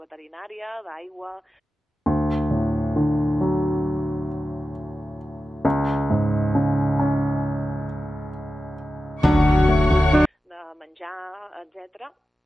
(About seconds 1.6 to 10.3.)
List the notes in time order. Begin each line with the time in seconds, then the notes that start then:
2.06 D2
2.51 A2
2.96 D3
3.41 F#3
5.65 C#2
6.10 G#2
6.55 C#3
6.99 C#4
9.23 D2 D3 F#3 A3 C#4 D4 F#4 C#5 F#5 C#6, impact
9.68 A3
9.91 D2
10.12 F#3 A3 D4 F#4